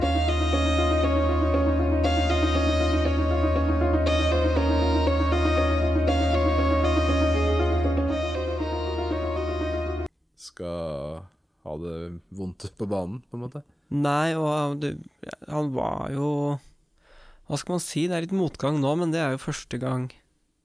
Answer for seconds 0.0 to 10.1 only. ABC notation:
X:1
M:4/4
L:1/16
Q:1/4=119
K:Db
V:1 name="Violin"
f2 e6 d6 z2 | f2 e6 d6 z2 | e2 c2 B4 d2 e4 z2 | f2 d4 e8 z2 |
e2 c2 B4 d2 e4 z2 |]
V:2 name="Grand piano"
D E F E D E F E D E F E D E F E | D E F E D E F E D E F E D E F E | D E F E D E F E D E F E D E F E | D E F E D E F E D E A A F F D D |
E F G F E F G F E F G F E F G F |]
V:3 name="Sub bass" clef=bass
E,,16- | E,,16- | E,,16- | E,,16 |
E,,16 |]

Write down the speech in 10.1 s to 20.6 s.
skal ha det vondt på banen, på en måte. Nei, og det, han var jo Hva skal man si, det er litt motgang nå, men det er jo første gang